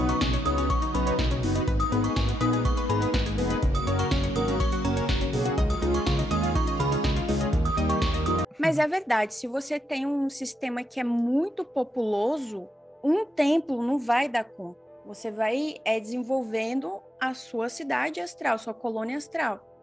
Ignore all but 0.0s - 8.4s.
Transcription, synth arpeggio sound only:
0, 0, Header, 1, 2, 480
1, 0, Start_track
1, 0, Tempo, 487805
1, 1649, Time_signature, 4, 2, 24, 8
1, 8312, End_track
2, 0, Start_track
2, 0, Title_t, "Synth arpeggio sound"
2, 0, Program_c, 0, 84
2, 90, Note_on_c, 0, 63, 78
2, 186, Note_off_c, 0, 63, 0
2, 209, Note_on_c, 0, 61, 90
2, 305, Note_off_c, 0, 61, 0
2, 331, Note_on_c, 0, 73, 80
2, 426, Note_off_c, 0, 73, 0
2, 570, Note_on_c, 0, 61, 77
2, 666, Note_off_c, 0, 61, 0
2, 688, Note_on_c, 0, 73, 100
2, 784, Note_off_c, 0, 73, 0
2, 809, Note_on_c, 0, 63, 77
2, 905, Note_off_c, 0, 63, 0
2, 929, Note_on_c, 0, 61, 81
2, 1025, Note_off_c, 0, 61, 0
2, 1049, Note_on_c, 0, 73, 82
2, 1145, Note_off_c, 0, 73, 0
2, 1169, Note_on_c, 0, 63, 90
2, 1265, Note_off_c, 0, 63, 0
2, 1291, Note_on_c, 0, 61, 75
2, 1386, Note_off_c, 0, 61, 0
2, 1529, Note_on_c, 0, 63, 80
2, 1625, Note_off_c, 0, 63, 0
2, 1649, Note_on_c, 0, 71, 104
2, 1745, Note_off_c, 0, 71, 0
2, 1889, Note_on_c, 0, 59, 82
2, 1985, Note_off_c, 0, 59, 0
2, 2129, Note_on_c, 0, 68, 90
2, 2225, Note_off_c, 0, 68, 0
2, 2250, Note_on_c, 0, 59, 76
2, 2345, Note_off_c, 0, 59, 0
2, 2369, Note_on_c, 0, 71, 90
2, 2465, Note_off_c, 0, 71, 0
2, 2489, Note_on_c, 0, 68, 79
2, 2585, Note_off_c, 0, 68, 0
2, 2609, Note_on_c, 0, 59, 96
2, 2705, Note_off_c, 0, 59, 0
2, 2730, Note_on_c, 0, 71, 86
2, 2825, Note_off_c, 0, 71, 0
2, 2849, Note_on_c, 0, 68, 82
2, 2945, Note_off_c, 0, 68, 0
2, 2970, Note_on_c, 0, 59, 74
2, 3065, Note_off_c, 0, 59, 0
2, 3089, Note_on_c, 0, 71, 93
2, 3185, Note_off_c, 0, 71, 0
2, 3210, Note_on_c, 0, 68, 75
2, 3305, Note_off_c, 0, 68, 0
2, 3329, Note_on_c, 0, 59, 78
2, 3425, Note_off_c, 0, 59, 0
2, 3449, Note_on_c, 0, 71, 82
2, 3545, Note_off_c, 0, 71, 0
2, 3809, Note_on_c, 0, 73, 91
2, 3905, Note_off_c, 0, 73, 0
2, 3929, Note_on_c, 0, 66, 81
2, 4025, Note_off_c, 0, 66, 0
2, 4050, Note_on_c, 0, 61, 90
2, 4145, Note_off_c, 0, 61, 0
2, 4169, Note_on_c, 0, 73, 83
2, 4265, Note_off_c, 0, 73, 0
2, 4409, Note_on_c, 0, 61, 77
2, 4505, Note_off_c, 0, 61, 0
2, 4528, Note_on_c, 0, 73, 103
2, 4625, Note_off_c, 0, 73, 0
2, 4650, Note_on_c, 0, 66, 79
2, 4745, Note_off_c, 0, 66, 0
2, 4769, Note_on_c, 0, 61, 81
2, 4865, Note_off_c, 0, 61, 0
2, 4888, Note_on_c, 0, 73, 84
2, 4984, Note_off_c, 0, 73, 0
2, 5009, Note_on_c, 0, 66, 90
2, 5105, Note_off_c, 0, 66, 0
2, 5129, Note_on_c, 0, 61, 73
2, 5225, Note_off_c, 0, 61, 0
2, 5368, Note_on_c, 0, 66, 80
2, 5464, Note_off_c, 0, 66, 0
2, 5488, Note_on_c, 0, 75, 105
2, 5584, Note_off_c, 0, 75, 0
2, 5727, Note_on_c, 0, 63, 80
2, 5824, Note_off_c, 0, 63, 0
2, 5968, Note_on_c, 0, 65, 93
2, 6064, Note_off_c, 0, 65, 0
2, 6089, Note_on_c, 0, 63, 75
2, 6185, Note_off_c, 0, 63, 0
2, 6207, Note_on_c, 0, 75, 93
2, 6304, Note_off_c, 0, 75, 0
2, 6328, Note_on_c, 0, 65, 78
2, 6424, Note_off_c, 0, 65, 0
2, 6449, Note_on_c, 0, 63, 96
2, 6545, Note_off_c, 0, 63, 0
2, 6569, Note_on_c, 0, 75, 85
2, 6665, Note_off_c, 0, 75, 0
2, 6688, Note_on_c, 0, 65, 82
2, 6784, Note_off_c, 0, 65, 0
2, 6809, Note_on_c, 0, 63, 79
2, 6905, Note_off_c, 0, 63, 0
2, 6928, Note_on_c, 0, 75, 96
2, 7024, Note_off_c, 0, 75, 0
2, 7049, Note_on_c, 0, 65, 77
2, 7145, Note_off_c, 0, 65, 0
2, 7169, Note_on_c, 0, 63, 77
2, 7265, Note_off_c, 0, 63, 0
2, 7288, Note_on_c, 0, 75, 83
2, 7385, Note_off_c, 0, 75, 0
2, 7648, Note_on_c, 0, 75, 90
2, 7744, Note_off_c, 0, 75, 0
2, 7768, Note_on_c, 0, 67, 81
2, 7864, Note_off_c, 0, 67, 0
2, 7888, Note_on_c, 0, 63, 90
2, 7984, Note_off_c, 0, 63, 0
2, 8008, Note_on_c, 0, 75, 82
2, 8105, Note_off_c, 0, 75, 0
2, 8250, Note_on_c, 0, 63, 78
2, 8312, Note_off_c, 0, 63, 0
2, 8312, End_track
0, 0, End_of_file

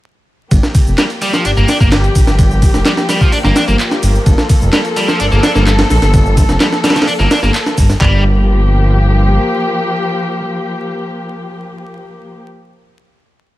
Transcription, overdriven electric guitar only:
0, 0, Header, 1, 2, 480
1, 0, Start_track
1, 0, Key_signature, -2, "minor"
1, 0, Tempo, 468750
1, 524, Time_signature, 4, 2, 24, 8
1, 13899, End_track
2, 0, Start_track
2, 0, Title_t, "Overdriven electric guitar"
2, 0, Program_c, 0, 29
2, 1007, Note_on_c, 0, 55, 94
2, 1054, Note_off_c, 0, 55, 0
2, 1247, Note_on_c, 0, 55, 107
2, 1355, Note_off_c, 0, 55, 0
2, 1369, Note_on_c, 0, 53, 101
2, 1474, Note_off_c, 0, 53, 0
2, 1488, Note_on_c, 0, 62, 95
2, 1534, Note_off_c, 0, 62, 0
2, 1608, Note_on_c, 0, 58, 99
2, 1720, Note_off_c, 0, 58, 0
2, 1727, Note_on_c, 0, 62, 80
2, 1806, Note_off_c, 0, 62, 0
2, 1848, Note_on_c, 0, 58, 75
2, 1925, Note_off_c, 0, 58, 0
2, 2929, Note_on_c, 0, 55, 99
2, 2975, Note_off_c, 0, 55, 0
2, 3167, Note_on_c, 0, 55, 107
2, 3275, Note_off_c, 0, 55, 0
2, 3288, Note_on_c, 0, 53, 100
2, 3393, Note_off_c, 0, 53, 0
2, 3404, Note_on_c, 0, 62, 98
2, 3452, Note_off_c, 0, 62, 0
2, 3526, Note_on_c, 0, 58, 99
2, 3638, Note_off_c, 0, 58, 0
2, 3647, Note_on_c, 0, 62, 75
2, 3726, Note_off_c, 0, 62, 0
2, 3765, Note_on_c, 0, 58, 76
2, 3844, Note_off_c, 0, 58, 0
2, 4847, Note_on_c, 0, 55, 99
2, 4894, Note_off_c, 0, 55, 0
2, 5086, Note_on_c, 0, 55, 116
2, 5195, Note_off_c, 0, 55, 0
2, 5206, Note_on_c, 0, 53, 108
2, 5313, Note_off_c, 0, 53, 0
2, 5324, Note_on_c, 0, 62, 97
2, 5373, Note_off_c, 0, 62, 0
2, 5444, Note_on_c, 0, 58, 99
2, 5558, Note_off_c, 0, 58, 0
2, 5562, Note_on_c, 0, 62, 82
2, 5643, Note_off_c, 0, 62, 0
2, 5683, Note_on_c, 0, 58, 77
2, 5763, Note_off_c, 0, 58, 0
2, 6762, Note_on_c, 0, 55, 105
2, 6812, Note_off_c, 0, 55, 0
2, 7001, Note_on_c, 0, 55, 114
2, 7112, Note_off_c, 0, 55, 0
2, 7124, Note_on_c, 0, 53, 105
2, 7232, Note_off_c, 0, 53, 0
2, 7237, Note_on_c, 0, 62, 100
2, 7289, Note_off_c, 0, 62, 0
2, 7362, Note_on_c, 0, 58, 107
2, 7476, Note_off_c, 0, 58, 0
2, 7484, Note_on_c, 0, 62, 80
2, 7564, Note_off_c, 0, 62, 0
2, 7605, Note_on_c, 0, 58, 76
2, 7684, Note_off_c, 0, 58, 0
2, 8202, Note_on_c, 0, 55, 96
2, 8427, Note_off_c, 0, 55, 0
2, 13899, End_track
0, 0, End_of_file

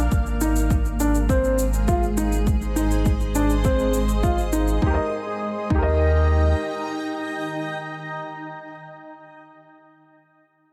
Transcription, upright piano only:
0, 0, Header, 1, 2, 480
1, 0, Start_track
1, 0, Key_signature, -3, "major"
1, 0, Tempo, 588235
1, 93, Time_signature, 4, 2, 24, 8
1, 8748, End_track
2, 0, Start_track
2, 0, Title_t, "Upright piano"
2, 0, Program_c, 0, 0
2, 336, Note_on_c, 0, 63, 65
2, 591, Note_off_c, 0, 63, 0
2, 815, Note_on_c, 0, 62, 61
2, 943, Note_off_c, 0, 62, 0
2, 1055, Note_on_c, 0, 60, 74
2, 1310, Note_off_c, 0, 60, 0
2, 1534, Note_on_c, 0, 65, 67
2, 1661, Note_off_c, 0, 65, 0
2, 1773, Note_on_c, 0, 63, 69
2, 1901, Note_off_c, 0, 63, 0
2, 2252, Note_on_c, 0, 63, 62
2, 2508, Note_off_c, 0, 63, 0
2, 2734, Note_on_c, 0, 62, 61
2, 2862, Note_off_c, 0, 62, 0
2, 2974, Note_on_c, 0, 60, 73
2, 3229, Note_off_c, 0, 60, 0
2, 3453, Note_on_c, 0, 65, 67
2, 3581, Note_off_c, 0, 65, 0
2, 3693, Note_on_c, 0, 63, 61
2, 3821, Note_off_c, 0, 63, 0
2, 3934, Note_on_c, 0, 63, 61
2, 3967, Note_on_c, 0, 67, 61
2, 3999, Note_on_c, 0, 70, 58
2, 4031, Note_on_c, 0, 75, 61
2, 4068, Note_off_c, 0, 63, 0
2, 4085, Note_off_c, 0, 67, 0
2, 4103, Note_off_c, 0, 70, 0
2, 4120, Note_off_c, 0, 75, 0
2, 4654, Note_on_c, 0, 63, 56
2, 4689, Note_on_c, 0, 67, 56
2, 4720, Note_on_c, 0, 70, 59
2, 4753, Note_on_c, 0, 75, 54
2, 7045, Note_off_c, 0, 63, 0
2, 7062, Note_off_c, 0, 67, 0
2, 7078, Note_off_c, 0, 70, 0
2, 7094, Note_off_c, 0, 75, 0
2, 8748, End_track
0, 0, End_of_file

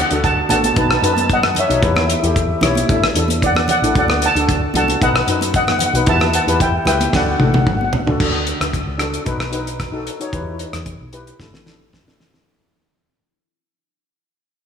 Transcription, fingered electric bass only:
0, 0, Header, 1, 2, 480
1, 0, Start_track
1, 0, Key_signature, 2, "major"
1, 0, Tempo, 531915
1, 1651, Time_signature, 4, 2, 24, 8
1, 13226, End_track
2, 0, Start_track
2, 0, Title_t, "Fingered electric bass"
2, 0, Program_c, 0, 33
2, 98, Note_on_c, 0, 38, 103
2, 369, Note_off_c, 0, 38, 0
2, 448, Note_on_c, 0, 33, 95
2, 633, Note_off_c, 0, 33, 0
2, 691, Note_on_c, 0, 35, 105
2, 875, Note_off_c, 0, 35, 0
2, 920, Note_on_c, 0, 42, 88
2, 1388, Note_off_c, 0, 42, 0
2, 1529, Note_on_c, 0, 35, 93
2, 1619, Note_off_c, 0, 35, 0
2, 1648, Note_on_c, 0, 40, 118
2, 1930, Note_off_c, 0, 40, 0
2, 2015, Note_on_c, 0, 40, 102
2, 2284, Note_off_c, 0, 40, 0
2, 2363, Note_on_c, 0, 35, 106
2, 2548, Note_off_c, 0, 35, 0
2, 2612, Note_on_c, 0, 33, 107
2, 2793, Note_off_c, 0, 33, 0
2, 2838, Note_on_c, 0, 40, 82
2, 3304, Note_off_c, 0, 40, 0
2, 3446, Note_on_c, 0, 33, 91
2, 3534, Note_off_c, 0, 33, 0
2, 3567, Note_on_c, 0, 38, 124
2, 3846, Note_off_c, 0, 38, 0
2, 3926, Note_on_c, 0, 38, 100
2, 4196, Note_off_c, 0, 38, 0
2, 4274, Note_on_c, 0, 36, 97
2, 4460, Note_off_c, 0, 36, 0
2, 4526, Note_on_c, 0, 35, 103
2, 4707, Note_off_c, 0, 35, 0
2, 4754, Note_on_c, 0, 42, 83
2, 5219, Note_off_c, 0, 42, 0
2, 5354, Note_on_c, 0, 35, 95
2, 5444, Note_off_c, 0, 35, 0
2, 5479, Note_on_c, 0, 40, 117
2, 5759, Note_off_c, 0, 40, 0
2, 5836, Note_on_c, 0, 40, 99
2, 6108, Note_off_c, 0, 40, 0
2, 6187, Note_on_c, 0, 37, 104
2, 6373, Note_off_c, 0, 37, 0
2, 6437, Note_on_c, 0, 38, 104
2, 6620, Note_off_c, 0, 38, 0
2, 6670, Note_on_c, 0, 33, 94
2, 7136, Note_off_c, 0, 33, 0
2, 7286, Note_on_c, 0, 38, 89
2, 7370, Note_off_c, 0, 38, 0
2, 7402, Note_on_c, 0, 38, 87
2, 7681, Note_off_c, 0, 38, 0
2, 7764, Note_on_c, 0, 38, 90
2, 7948, Note_off_c, 0, 38, 0
2, 8004, Note_on_c, 0, 37, 71
2, 8273, Note_off_c, 0, 37, 0
2, 8358, Note_on_c, 0, 35, 82
2, 9093, Note_off_c, 0, 35, 0
2, 9320, Note_on_c, 0, 40, 89
2, 9602, Note_off_c, 0, 40, 0
2, 9683, Note_on_c, 0, 40, 85
2, 9869, Note_off_c, 0, 40, 0
2, 9929, Note_on_c, 0, 35, 73
2, 10199, Note_off_c, 0, 35, 0
2, 10284, Note_on_c, 0, 33, 84
2, 11020, Note_off_c, 0, 33, 0
2, 13226, End_track
0, 0, End_of_file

